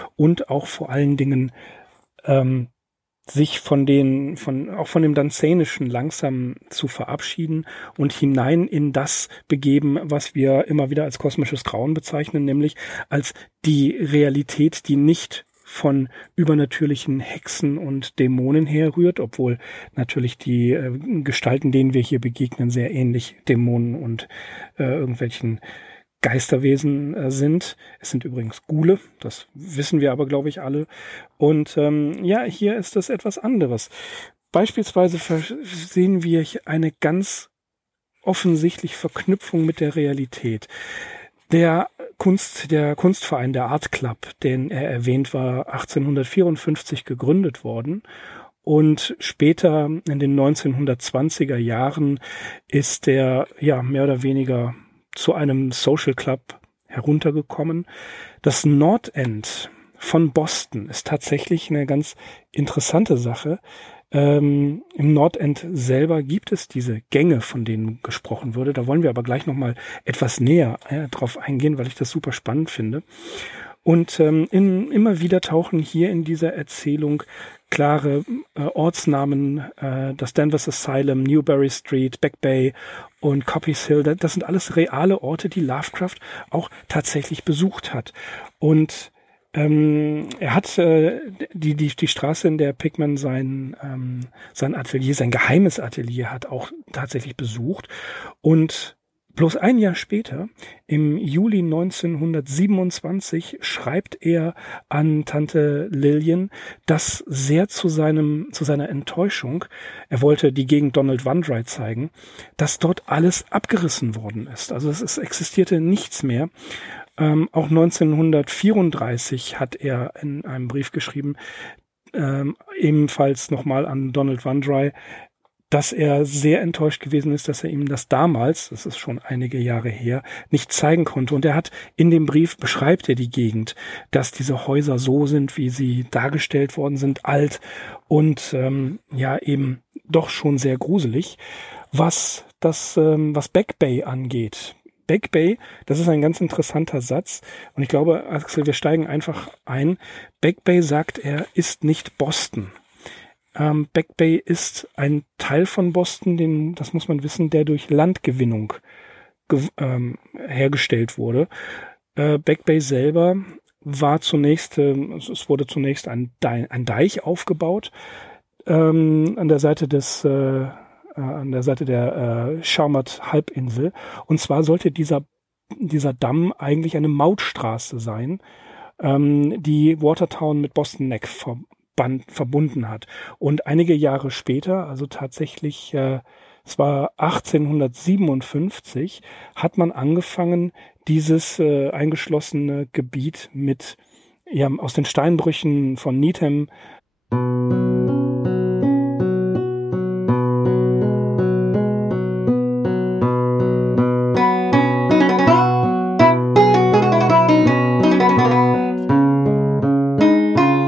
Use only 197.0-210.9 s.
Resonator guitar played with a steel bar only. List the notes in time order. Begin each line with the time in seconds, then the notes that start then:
204.36 B3
204.73 C#4
205.11 D#4
205.20 C#4
205.29 B3
205.38 C#4
205.47 F#4
206.19 E4
206.56 G#4
206.74 F#4
206.94 G#4
207.02 F#4
207.12 E4
207.21 F#4
207.29 E4
207.48 D#4
207.67 C#4
208.03 D#4
208.11 C#4
208.20 B3
208.29 C#4
208.39 B3
208.45 A#3
208.51 B3
210.21 D#4
210.57 F4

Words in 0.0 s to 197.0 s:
und auch vor allen Dingen ähm, sich von den, von, auch von dem Danzänischen langsam zu verabschieden und hinein in das begeben, was wir immer wieder als kosmisches Grauen bezeichnen, nämlich als die Realität, die nicht von übernatürlichen Hexen und Dämonen herrührt, obwohl natürlich die äh, Gestalten, denen wir hier begegnen, sehr ähnlich Dämonen und äh, irgendwelchen Geisterwesen äh, sind. Es sind übrigens Gule, das wissen wir aber, glaube ich, alle. Und ähm, ja, hier ist das etwas anderes. Beispielsweise sehen wir eine ganz offensichtlich Verknüpfung mit der Realität. Der Kunst, der Kunstverein, der Art Club, den er erwähnt, war 1854 gegründet worden. Und später in den 1920er Jahren ist der, ja, mehr oder weniger zu einem Social Club heruntergekommen. Das Nordend von Boston ist tatsächlich eine ganz interessante Sache. Ähm, Im Nordend selber gibt es diese Gänge, von denen gesprochen wurde. Da wollen wir aber gleich nochmal etwas näher äh, drauf eingehen, weil ich das super spannend finde. Und ähm, in, immer wieder tauchen hier in dieser Erzählung klare äh, Ortsnamen, äh, das Danvers Asylum, Newberry Street, Back Bay und Copies Hill. Das sind alles reale Orte, die Lovecraft auch tatsächlich besucht hat. Und ähm, er hat äh, die, die, die Straße, in der Pickman sein, ähm, sein Atelier, sein geheimes Atelier hat, auch tatsächlich besucht. Und bloß ein Jahr später, im Juli 1927, schreibt er an Tante Lillian, dass sehr zu seinem, zu seiner Enttäuschung, er wollte die Gegend Donald Wandrei zeigen, dass dort alles abgerissen worden ist. Also es, es existierte nichts mehr. Ähm, auch 1934 hat er in einem Brief geschrieben, ähm, ebenfalls nochmal an Donald Wandrei, dass er sehr enttäuscht gewesen ist, dass er ihm das damals, das ist schon einige Jahre her, nicht zeigen konnte. Und er hat in dem Brief beschreibt er die Gegend, dass diese Häuser so sind, wie sie dargestellt worden sind, alt und ähm, ja eben doch schon sehr gruselig. Was das, ähm, was Back Bay angeht, Back Bay, das ist ein ganz interessanter Satz. Und ich glaube, Axel, wir steigen einfach ein. Back Bay sagt er, ist nicht Boston. Ähm, Back Bay ist ein Teil von Boston, den, das muss man wissen, der durch Landgewinnung ähm, hergestellt wurde. Äh, Back Bay selber war zunächst, äh, es wurde zunächst ein, Deich, ein Deich aufgebaut ähm, an der Seite des äh, äh, an der Seite der äh, Scharmat-Halbinsel. Und zwar sollte dieser, dieser Damm eigentlich eine Mautstraße sein, ähm, die Watertown mit Boston Neck verband, verbunden hat. Und einige Jahre später, also tatsächlich, äh, es war 1857, hat man angefangen, dieses äh, eingeschlossene Gebiet mit ja, aus den Steinbrüchen von Needham